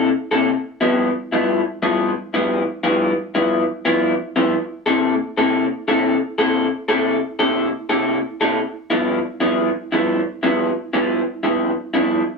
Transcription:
0.31 C3 A#3 E4 A4
0.81 G2 F3 B3 E4
1.32 G2 F3 B3 E4
1.82 G2 F3 B3 E4
2.34 G2 F3 B3 E4
2.83 G2 F3 B3 E4
3.35 G2 F3 B3 E4
3.85 G2 F3 B3 E4
4.36 G2 F3 B3 E4
4.86 C3 A#3 E4 A4
5.37 C3 A#3 E4 A4
5.88 C3 A#3 E4 A4
6.38 C3 A#3 E4 A4
6.88 C3 A#3 E4 A4
7.39 C3 A#3 E4 A4
7.89 C3 A#3 E4 A4
8.41 C3 A#3 E4 A4
8.90 G2 F3 B3 E4
9.40 G2 F3 B3 E4
9.92 G2 F3 B3 E4
10.43 G2 F3 B3 E4
10.93 G2 F3 B3 E4
11.43 G2 F3 B3 E4
11.94 G2 F3 B3 E4

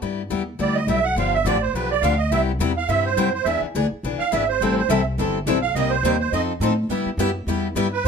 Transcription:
0.02 G2 G3 B3 E4 G4
0.30 E2 G3 B3 E4 G4
0.59 D2 G3 B3 E4 G4 D5
0.75 D#5
0.87 B1 G3 B3 E4 G4 E5
1.04 F#5
1.16 G1 D3 F3 B3 D4 G4 F5
1.34 E5
1.44 A1 D3 F3 B3 D4 G4 D5
1.61 C5
1.74 B1 D3 F3 B3 D4 G4 B4
1.91 D5
2.02 D2 D3 F3 B3 D4 G4 F5
2.18 D#5
2.31 C2 C3 G3 B3 E4 G4 E5
2.59 E2 C3 G3 B3 E4 G4
2.77 F5
2.88 G2 C3 G3 B3 E4 G4 E5
3.06 C5
3.17 F#2 C3 G3 B3 E4 G4
3.34 C5
3.45 E2 E3 B3 D4 G#4 E5
3.62 muted upright bass stroke
3.75 D2 E3 B3 D4 G#4
3.92 muted upright bass stroke
4.03 B1 E3 B3 D4 G#4
4.19 F5, muted upright bass stroke
4.32 G#1 E3 B3 D4 G#4 E5
4.48 C5
4.61 A1 E3 G3 C4 E4 A4
4.78 C5
4.89 C2 E3 G3 C4 E4 A4 E5
5.18 G1 E3 G3 C4 E4 A4
5.46 B1 E3 G3 C4 E4 A4
5.62 F5
5.75 C2 C3 G3 A#3 D#4 G4 D#5
5.90 C5
6.03 D#2 C3 G3 A#3 D#4 G4
6.20 C5
6.32 F2 F3 C4 D#4 A4 D#5
6.60 A2 F3 C4 D#4 A4
6.89 G2 G3 B3 E4 G4
7.06 muted upright bass stroke
7.17 F#2 G3 B3 E4 G4
7.47 E2 G3 B3 E4 G4
7.75 G2 G3 B3 E4 G4
7.93 B4
8.04 F#2

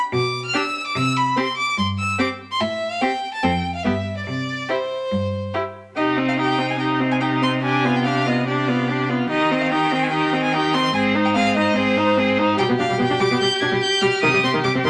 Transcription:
0.13 B2 D6
0.45 F6
0.54 D4 G4 E6
0.87 D6
0.95 C3 E6
1.17 B5
1.36 C4 G4 C6
1.57 D6
1.77 G2 C6
1.98 E6
2.19 C4 G4 D6
2.52 C6
2.60 A2 E5
2.92 F5
3.02 C4 G4 G5
3.34 A5
3.43 F2 C4 A4 G5
3.75 F5
3.84 G2 B3 G4 E5
4.17 D5
4.26 C3 D5
4.69 E4 G4 C5
5.11 G2
5.54 E4 G4
5.96 C3 D#4 G4 D#5
6.16 C4 D#4
6.29 F5
6.38 D#4 G4 G5
6.58 C4 D#4
6.70 G#5
6.80 D#4 G4 G5
7.00 C4 D#4
7.12 G#5
7.21 D#4 G4 G5
7.42 C4 D#4 C6
7.63 D4 G4 G#5
7.84 B3 F4
7.96 G5
8.05 D4 G4 F5
8.26 B3 F4 D#5
8.47 D4 G4 D5
8.68 B3 F4
8.88 D4 G4
9.09 B3 F4
9.30 D#3 D#4 G4 D#5
9.51 C4 D#4
9.62 F5
9.71 D#4 G4 G5
9.92 C4 D#4
10.03 G#5
10.11 D#4 G4 G5
10.33 C4 D#4
10.43 G#5
10.53 D#4 G4 G5
10.74 C4 D#4 C6
10.94 G#2 C4 G#4 G#5
11.15 D#4 C5
11.25 G5
11.34 C4 G#4 F5
11.56 D#4 C5 D#5
11.76 C4 G#4 C5
11.97 D#4 C5
12.18 C4 G#4
12.39 D#4 C5
12.58 B2 G3 G4 G5
12.69 B2 B3
12.79 B2 D4 F5
12.89 B2 G3
12.99 B2 B3 G5
13.10 B2 D4
13.20 B2 G3 D6
13.30 B2 B3
13.41 B2 G3 G6
13.61 B2 D4 G#6
13.71 B2 G3
13.81 G6
14.01 B2 G3 F6
14.23 C3 D#3 D#6
14.33 C3 G3
14.44 C3 C4 C6
14.54 C3 D#3
14.64 C3 G3 D6
14.74 C3 C4
14.84 C3 D#3 C6

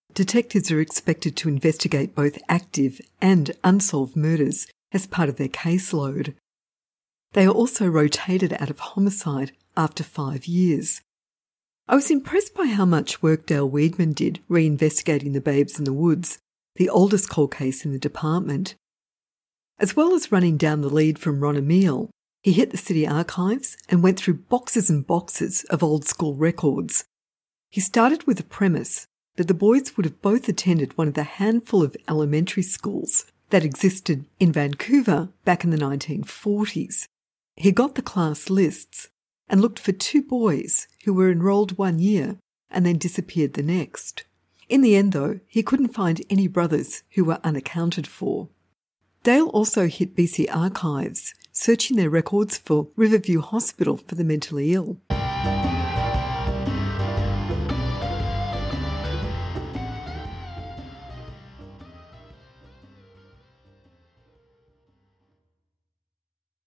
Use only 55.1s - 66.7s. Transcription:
Already playing: G5
55.11 C2 C3 G3, kick, closed hi-hat
55.44 G2 E4 A#4 D5, closed hi-hat
55.63 E2 C3 A3 D#5, snare, closed hi-hat
55.83 C5
55.94 A#1 C3 G3 A#4 D5, closed hi-hat
56.00 D#4 E4 G4 A#4
56.05 A#4 D5
56.14 C2 C3 G3 C5, kick, snare, closed hi-hat
56.34 A#4
56.46 C2 E4 A#4 D5, kick, snare, closed hi-hat
56.50 G4
56.65 G2 C3 A3 D#4, snare, closed hi-hat
56.85 G4
56.97 G2 C3 G3 A#4 D5, closed hi-hat
57.02 F4
57.06 E4 A#4 D5
57.17 G1 G2 D3 A#3 D4 F4, kick, closed hi-hat
57.49 D2 F4 A4 B4, snare, closed hi-hat
57.68 B1 G2 E3 D5, snare, closed hi-hat
58.00 F1 G2 D3 A4 B4 F5, snare, closed hi-hat
58.09 F4 A4 B4
58.20 G1 G2 D3, kick, snare, closed hi-hat
58.52 G1 F4 A4 B4 D5, snare, closed hi-hat
58.71 D2 G2 E3 D5, snare, closed hi-hat
59.04 D2 G2 D3 A4 B4 D5, closed hi-hat
59.12 F4 A4 B4
59.22 F1 F2 C3, kick, closed hi-hat
59.55 C2 D#4 G4 A4, snare, closed hi-hat
59.73 A1 F2 D3 F#5, snare, closed hi-hat
60.06 D#2 F2 C3 G4 A4 G5, snare, closed hi-hat
60.15 D#4 G4 A4
60.25 F1 F2 C3, kick, snare, closed hi-hat
60.49 F5
60.56 F1 D#4 G4 A4 F5, kick, snare, closed hi-hat
60.76 C2 F2 D3, snare, closed hi-hat
61.08 B1 F2 C3 G4 A4 D#5, closed hi-hat
61.17 D#4 G4 A4
61.27 C2 C3 G3, kick, closed hi-hat
61.59 G2 D4 E4 A#4, snare, closed hi-hat
61.78 E2 C3 A3 D#5, snare, closed hi-hat
62.10 A#1 C3 G3 E4 A#4 E5, closed hi-hat
62.20 D4 E4 A#4
62.30 C2 C3 G3 C5, kick, closed hi-hat
62.61 C2 D4 E4 C5, closed hi-hat
62.65 C5, snare
62.82 G2 C3 A3, snare, closed hi-hat
63.13 G2 C3 G3 E4 A#4, closed hi-hat
63.17 A#4
63.23 D4 E4 C5
63.33 C2 C3 G3 C5, kick, closed hi-hat
63.65 G2 D4 E4 A#4, closed hi-hat
63.84 E2 C3 A3, snare, closed hi-hat
64.16 A#1 C3 G3 E4 A4 A#4, snare, closed hi-hat
64.26 D4 E4 A#4
64.35 C2 C3 G3 D4 F4 A4 A#4, kick, snare, closed hi-hat
64.68 C2 D4 E4 A#4, kick, snare, closed hi-hat
64.86 G2 C3 A3, snare, closed hi-hat
65.19 G2 C3 G3 E4 A#4, snare
65.28 D4 E4 A#4, floor tom

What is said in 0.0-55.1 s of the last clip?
Detectives are expected to investigate both active and unsolved murders as part of their caseload. They are also rotated out of homicide after five years. I was impressed by how much work Dale Weidman did reinvestigating the babes in the woods, the oldest cold case in the department. As well as running down the lead from Ron Emil, he hit the city archives and went through boxes and boxes of old school records. He started with the premise that the boys would have both attended one of the handful of elementary schools that existed in Vancouver back in the 1940s. He got the class lists and looked for two boys who were enrolled one year and then disappeared the next. In the end, though, he couldn't find any brothers who were unaccounted for. Dale also hit BC Archives, searching their records for Riverview Hospital for the mentally ill,